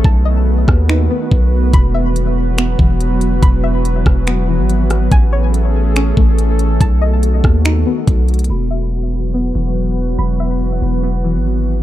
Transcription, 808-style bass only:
X:1
M:4/4
L:1/16
Q:1/4=142
K:E
V:1 name="808-style bass" clef=bass
B,,,6 D,,4 z2 B,,,4 | E,,,8- E,,,2 E,,,6 | E,,,6 E,,,4- E,,, G,,,4- G,,, | A,,,8- A,,,2 A,,,6 |
B,,,6 D,,4 z2 B,,,4 | E,,,8- E,,,2 E,,,6 | E,,,6 E,,,4- E,,, G,,,4- G,,, |]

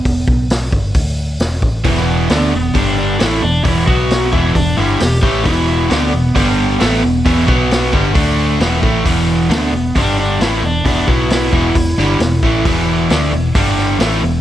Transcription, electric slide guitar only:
X:1
M:4/4
L:1/8
Q:1/4=133
K:Em
V:1 name="Electric slide guitar"
B,2 z6 | z2 B, B, D D E D | E F2 E D E G G | E2 B,6- |
B,2 z6 | z2 B,2 D D E D | D E E6- | E8 |]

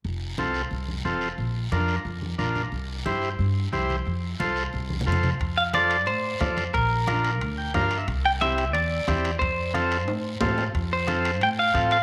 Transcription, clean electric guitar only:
X:1
M:4/4
L:1/8
Q:1/4=180
K:F
V:1 name="Clean electric guitar"
z8 | z8 | z8 | z8 |
z f d2 c4 | B6- B z | z g e2 d4 | c6- c z |
z c3 g f2 f |]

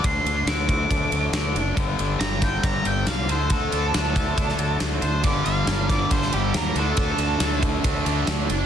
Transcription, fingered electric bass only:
X:1
M:4/4
L:1/8
Q:1/4=138
K:Dphr
V:1 name="Fingered electric bass" clef=bass
D,, D,, D,,2 D,, D,, D,, ^F,,, | G,,, G,,, z2 G,,, G,,, C,, D,, | D,, D,, D,,2 D,, D,, D,, D,, | G,,, G,,, G,,,2 G,,, G,,, E,, D,, |
D,, D,, D,,2 D,, D,, D,, ^F,,, |]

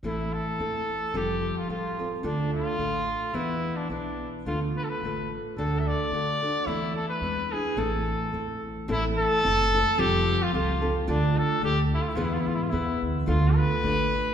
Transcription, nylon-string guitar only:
X:1
M:2/4
L:1/8
Q:"Swing" 1/4=109
K:Am
V:1 name="Nylon-string guitar"
[A,,E,A,CEA]2 [A,CEA]2 | [F,G,CFA]2 [G,CFA] [CFA] | [D,A,DFA]2 [A,DFA]2 | [E,B,E^GB]2 [B,EGB]2 |
[D,A,DFA]2 [A,DFA]2 | [D,A,D^FA]2 [A,DFA] [DFA] | [E,A,CEA]2 [^G,DEB] [DEB] | [A,,E,A,CEA]2 [A,CEA]2 |
[A,,E,A,CEA]2 [A,CE] [A,CEA] | [F,G,CFA]2 [G,CFA] [CFA] | [D,A,DFA]2 [A,DFA]2 | [E,B,E^GB]2 [B,EGB]2 |
[D,A,DFA]2 [A,DFA]2 |]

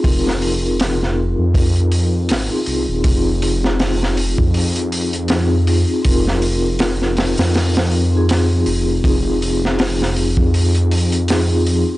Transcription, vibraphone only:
X:1
M:4/4
L:1/16
Q:"Swing 16ths" 1/4=80
K:Fm
V:1 name="Vibraphone"
[CEFB]8- [CEFB]3 z2 [CEFA]3 | [CEFA]12 [CEFA]4 | [CEFB]8- [CEFB]3 [CEFA]4- [CEFA] | [CEFA]12 [CEFA]4 |]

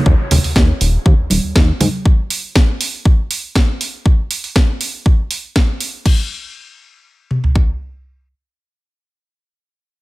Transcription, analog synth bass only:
X:1
M:4/4
L:1/16
Q:1/4=120
K:Ebm
V:1 name="Analog synth bass" clef=bass
E,, z E,,, E,, E,, z E,,, z E,, E,,, E,,, E,, E,, z A,, z | z16 | z16 | z16 |
z16 |]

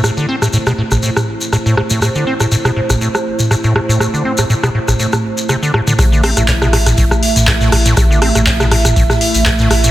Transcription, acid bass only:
X:1
M:4/4
L:1/16
Q:"Swing 16ths" 1/4=121
K:Am
V:1 name="Acid bass" clef=bass
A,, D, C A,, A,, B,, A,, A,,, A,, z3 A,, A,, A,, A,, | A,, D, C A,, A,, B,, A,, A,,, A,, z3 A,, A,, z A,, | z D, C A,, A,, B,, A,, A,,, A,, z3 C, D, A,, D, | A,, D, C A,, A,, B,, A,, A,,, A,, z3 A,, A,, A,, A,, |
A,, D, C A,, A,, B,, A,, A,,, A,, z3 A,, A,, z A,, |]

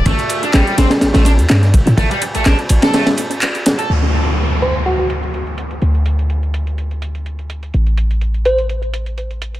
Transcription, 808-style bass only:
X:1
M:4/4
L:1/16
Q:"Swing 16ths" 1/4=125
K:Ador
V:1 name="808-style bass" clef=bass
A,,, z3 A,,, z A,,, z A,,, A,,,2 E,, G,,2 G,,, A,, | A,,, z2 A,,, A,,, z A,,, z8 z | D,,16 | D,,16 |
A,,,16 |]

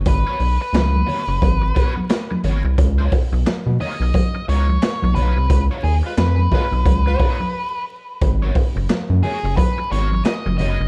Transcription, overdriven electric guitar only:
X:1
M:4/4
L:1/16
Q:"Swing 16ths" 1/4=88
K:G#dor
V:1 name="Overdriven electric guitar"
z [B,FAc] z4 [B,FAc] z3 [B,FAc] z3 [B,FAc] z | z [B,DEc] z4 [B,DEc] z3 [B,DEc] z3 [B,DEc] z | z [B,DEc] z4 [B,DEc] z3 [B,DEc] z4 z | z [B,FAc] z4 [B,FAc] z3 [B,FAc] z3 [B,FAc] z |]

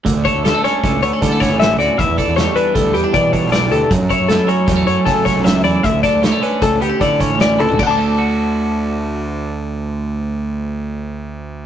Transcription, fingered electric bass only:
X:1
M:5/4
L:1/16
Q:1/4=155
K:D
V:1 name="Fingered electric bass" clef=bass
D,, D,, z D,,2 z3 C,,2 D,, z D,3 A,,,3 D,, z | E,, E,, z E,,2 z3 D,,2 E,, z E,3 B,,,3 D,, z | F,, F,, z F,,2 z3 E,,2 F,, z F,3 C,,3 E,, z | D,, D,, z D,,2 z3 C,,2 D,, z D,3 A,,,3 C,, z |
D,,16- D,,4- | D,,16- D,,4 |]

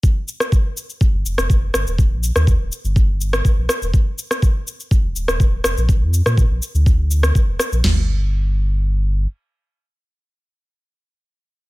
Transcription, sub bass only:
X:1
M:4/4
L:1/16
Q:1/4=123
K:Eblyd
V:1 name="Sub bass" clef=bass
z8 z G,,, F,,, F,,, F,,,2 G,,, E,,,- | E,,, B,,,2 E,,2 E,,, z G,,,4- G,,, z B,,, z E,,, | z8 z F,,, E,,, E,,, E,,,2 F,,, B,,,- | B,,, F,,2 B,,2 B,,, z D,,4- D,, z F,,, z B,,, |
G,,,12 z4 | z16 |]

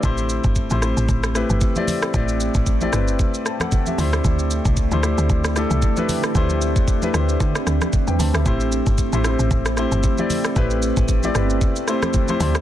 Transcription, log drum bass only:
X:1
M:4/4
L:1/16
Q:"Swing 16ths" 1/4=114
K:Am
V:1 name="Log drum bass" clef=bass
A,,,3 G,,,2 A,,,2 A,,, A,,,3 G,,, z4 | A,,,3 A,,,3 G,,,2 z6 D,,2 | D,,3 C,,2 D,,2 D,, D,,3 C,, z4 | D,,3 E,,3 D,,2 D, z D,, z2 E,, D,, D,, |
A,,,3 G,,,2 A,,,2 A,,, A,,,3 G,,, z4 | A,,,3 A,,,3 G,,,2 z6 D,,2 |]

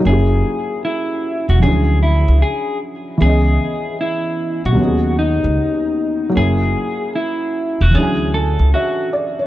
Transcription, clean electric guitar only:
X:1
M:4/4
L:1/16
Q:"Swing 16ths" 1/4=76
K:F#mix
V:1 name="Clean electric guitar"
G4 E3 F G2 E2 G2 z2 | G4 E3 F3 D6 | G4 E3 F G2 =A2 F2 z2 |]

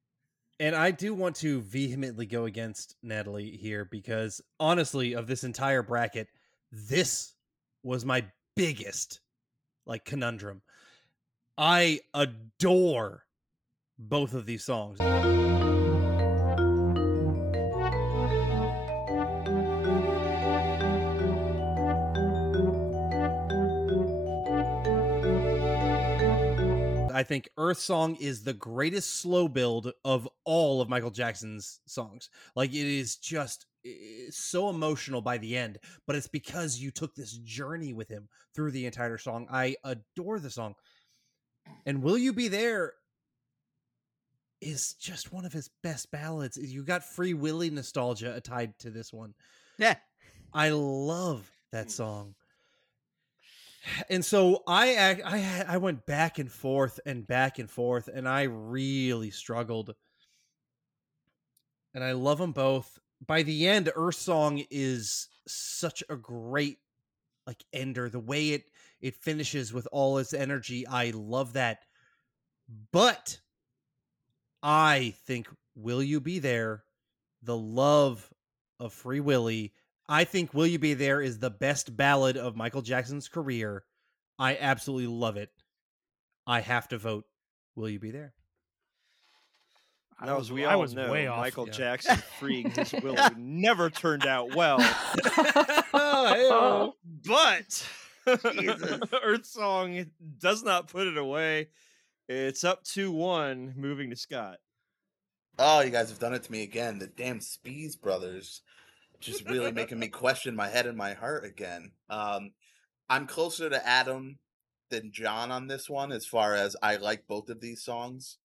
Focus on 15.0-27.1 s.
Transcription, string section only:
X:1
M:7/8
L:1/8
Q:1/4=156
K:Fmix
V:1 name="String section"
[EB]6 z | z6 z | [^DA]6 z | [K:Em] [DG]6- [DG]- |
[DG]6 z | z6 z | z6 z | [DA]6- [DA]- |
[DA]6 z |]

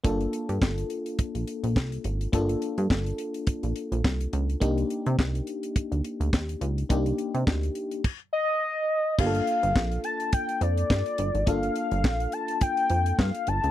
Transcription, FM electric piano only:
X:1
M:4/4
L:1/8
Q:"Swing 16ths" 1/4=105
K:Gm
V:1 name="FM electric piano"
[B,DFA]8 | [B,DFA]8 | [B,DEG]8 | [B,DEG]4 z4 |
[B,DFGA]8 | [B,DFA]8 |]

